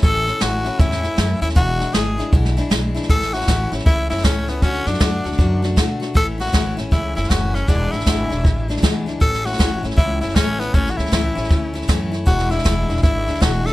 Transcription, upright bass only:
X:1
M:4/4
L:1/8
Q:"Swing" 1/4=157
K:A
V:1 name="Upright bass" clef=bass
A,,,2 A,,,2 E,,2 F,, ^D,, | E,,,2 G,,,2 B,,,2 B,,,2 | A,,,2 A,,, A,,, C,, F,,, C,,2 | D,, F,, F,, D,, F,,2 B,,2 |
A,,,2 A,,, A,,, C,, F,,, F,,,2 | E,,, G,,, G,,, E,,, A,,,2 z2 | A,,,2 A,,, A,,, C,, F,,, A,,,2 | A,,, C,, C,, A,,, D,,2 F,,2 |
E,,,2 E,,, E,,, G,,, D,, E,,,2 |]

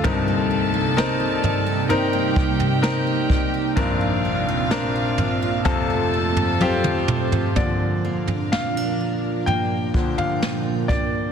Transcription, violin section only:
X:1
M:4/4
L:1/8
Q:1/4=64
K:Fmix
V:1 name="Violin section"
[Aa]4 [Gg]4 | [Ff]4 [Aa]4 | [K:Bblyd] z8 |]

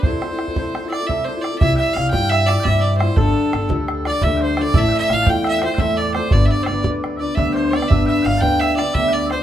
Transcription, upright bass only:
X:1
M:9/8
L:1/8
Q:3/8=115
K:C
V:1 name="Upright bass" clef=bass
z8 z | C,, z C,, G,,3 G,,3 | G,,, z G,,, D,,3 D,,3 | A,,, z A,,, E,,3 E,,3 |
G,,, z G,,, D,,3 D,,3 | G,,, z G,,, D,,3 D,,3 |]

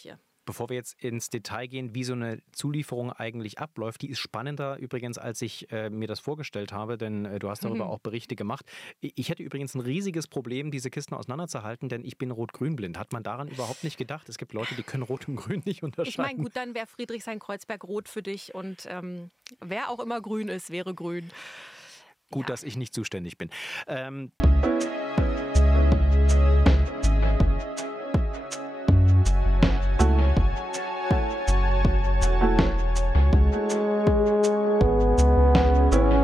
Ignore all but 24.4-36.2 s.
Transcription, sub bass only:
X:1
M:4/4
L:1/16
Q:1/4=81
K:C#m
V:1 name="Sub bass" clef=bass
C,, z4 z C,,6 C,, z G,,,2 | F,,, z6 z F,,2 F,,, F,,,3 C,,2 | F,,, z4 z F,,,4 E,,,4- E,,, C,, | C,, z6 z G,,,2 C,, C,,3 G,,,2 |]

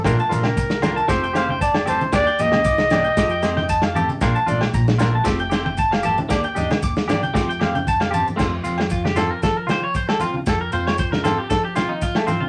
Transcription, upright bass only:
X:1
M:4/4
L:1/16
Q:1/4=115
K:Fmix
V:1 name="Upright bass" clef=bass
B,,, z B,,,2 C,,4 F,,,8 | E,, z E,,2 C,,4 F,,8 | B,,, z B,,,2 B,,,4 F,,,8 | E,, z E,,2 E,,4 F,,8 |
F,,2 F,,6 F,8 | F,,2 F,,6 F,8 |]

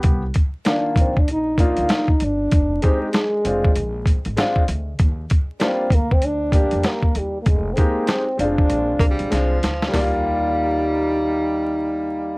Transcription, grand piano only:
X:1
M:4/4
L:1/16
Q:"Swing 16ths" 1/4=97
K:Eb
V:1 name="Grand piano"
[=B,G] z3 [E,_B,DF]2 z4 [B,DEF]2 z4 | z2 [A,CEG]2 z2 [A,CDF]2 z4 [A,CDF]2 z2 | z4 [G,B,DF]2 z4 [G,B,DG]2 z4 | z2 [A,CEG]2 z2 [G,A,CDF]6 [A,CDF]2 z2 |
[G,B,Fd]16 |]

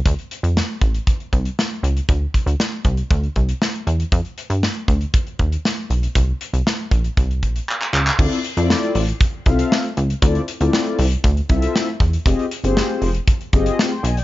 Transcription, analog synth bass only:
X:1
M:4/4
L:1/16
Q:1/4=118
K:Fmix
V:1 name="Analog synth bass" clef=bass
D,, z2 F,,2 z A,,,2 z2 C,,2 z2 ^C,,2 | D,,2 z D,, z2 C,,2 D,,2 C,,2 z2 =E,,2 | F,, z2 G,,2 z D,,2 z2 E,,2 z2 =B,,,2 | C,,2 z C,, z2 B,,,2 C,,2 B,,,2 z2 _D,,2 |
D,, z2 F,,2 z A,,,2 z2 C,,2 z2 ^C,,2 | D,,2 z D,, z2 C,,2 D,,2 C,,2 z2 =E,,2 | F,,, z2 G,,,2 z F,,,2 z2 G,,,2 z2 =B,,,2 |]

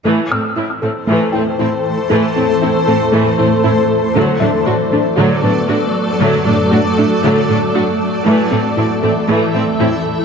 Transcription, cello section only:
X:1
M:4/4
L:1/8
Q:1/4=117
K:Ador
V:1 name="Cello section" clef=bass
A,, A,, A,, A,, A,, A,, A,, z | A,, A,, A,, A,, A,, A,, A,, z | A,, A,, A,, A,, A,, A,, A,, z | A,, A,, A,, A,, A,, A,, A,, z |
A,, A,, A,, A,, A,, A,, A,, z |]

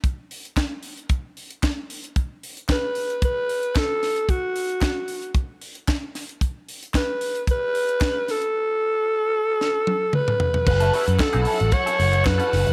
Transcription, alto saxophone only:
X:1
M:4/4
L:1/8
Q:1/4=113
K:F#phr
V:1 name="Alto saxophone"
z8 | z2 B2 B2 A2 | F4 z4 | z2 B2 B3 A- |
A6 B2 | B2 A2 c2 B2 |]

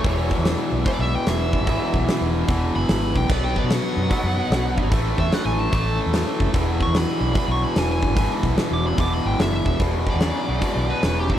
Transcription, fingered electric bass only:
X:1
M:4/4
L:1/16
Q:"Swing" 1/4=148
K:E
V:1 name="Fingered electric bass" clef=bass
E,,,3 E,,2 z B,,,2 z B,,,2 z E,,,3 G,,,- | G,,, z B,,,2 z E,,,3 E,,,2 F,,,2 G,,,2 B,,,2 | B,,,3 B,,2 z F,,2 z F,,2 z B,,,3 G,,, | A,,,2 E,,2 z A,,,3 A,,,3 E,,2 z F,,, z |
E,,,3 E,,2 z B,,,2 z B,,,2 z E,,,3 G,,,- | G,,, z B,,,2 z E,,,3 E,,,2 G,,,2 F,,,2 E,,,2 | E,,,3 E,,2 z B,,,2 z B,,,2 z E,,,3 z |]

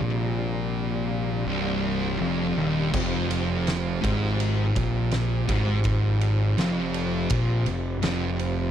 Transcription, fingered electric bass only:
X:1
M:4/4
L:1/8
Q:1/4=82
K:Fdor
V:1 name="Fingered electric bass" clef=bass
B,,,4 C,,,2 F,,, E,,, | F,,,3 A,,,2 B,,,2 A,,,- | A,,,2 F,,,2 B,,, F,,, F,,,2 |]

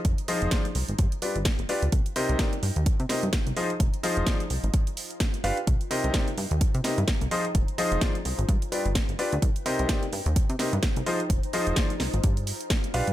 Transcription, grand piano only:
X:1
M:4/4
L:1/8
Q:"Swing 16ths" 1/4=128
K:Cm
V:1 name="Grand piano"
z [F,EFAce] [F,EFAcd] z2 [G,DFG=Bd] z [DFGBd] | z [C,EGBce] [C,EGBcd] z2 [C,EGBce] z [F,EFAce] | z [F,EFAce] [F,EFAcd] z4 [DFG=Bf] | z [C,EGBce] [C,EGBcd] z2 [C,EGBce] z [F,EFAce] |
z [F,EFAce] [F,EFAc] z2 [G,DFG=Bd] z [DFGBd] | z [C,EGBce] [C,EGBcd] z2 [C,EGBce] z [F,EFAce] | z [F,EFAce] [F,EFAcd] z4 [DFG=Bf] |]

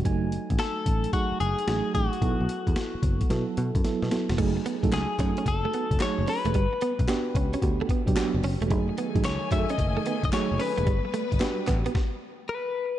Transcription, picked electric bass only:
X:1
M:4/4
L:1/16
Q:"Swing 16ths" 1/4=111
K:F#dor
V:1 name="Picked electric bass" clef=bass
F,,,3 A,,, z2 A,,,2 z2 F,,, z A,,, z A,,, z | B,,, B,,, z E,, z2 F,,,2 B,, z B,, F,, z B,, z E,,, | F,,,2 z A,,, C,, z F,, z F,,,2 z F,,, z F,,, z E,,, | =G,,, z2 B,,, z2 C,,2 =D,,2 z B,,, z F,,, F,,, E,,, |
F,,,2 z A,,, C,, z F,, z F,,,2 z F,,, z F,,, z E,,, | =G,,, z2 G,,, z2 A,,,2 z8 |]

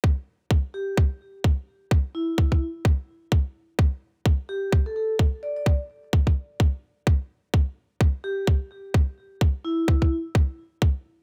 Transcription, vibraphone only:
X:1
M:4/4
L:1/16
Q:"Swing 16ths" 1/4=128
K:Em
V:1 name="Vibraphone"
z6 G2 z8 | z2 E4 z8 z2 | z6 G2 z A A z3 d d | z16 |
z6 G2 z8 | z2 E4 z8 z2 |]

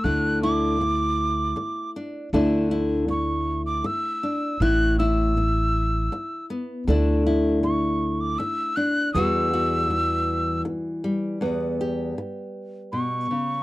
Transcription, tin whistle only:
X:1
M:3/4
L:1/16
Q:1/4=79
K:Edor
V:1 name="Tin whistle"
f'2 d'8 z2 | z4 c'3 d' e'4 | f'2 e'8 z2 | z4 c'3 d' e'2 f'2 |
e'8 z4 | z8 c'4 |]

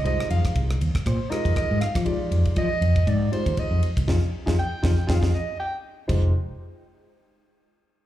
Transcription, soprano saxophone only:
X:1
M:4/4
L:1/8
Q:"Swing 16ths" 1/4=119
K:Fdor
V:1 name="Soprano saxophone"
e f z2 c e e f | z2 e2 d c e z | z2 g2 f e g z | z8 |]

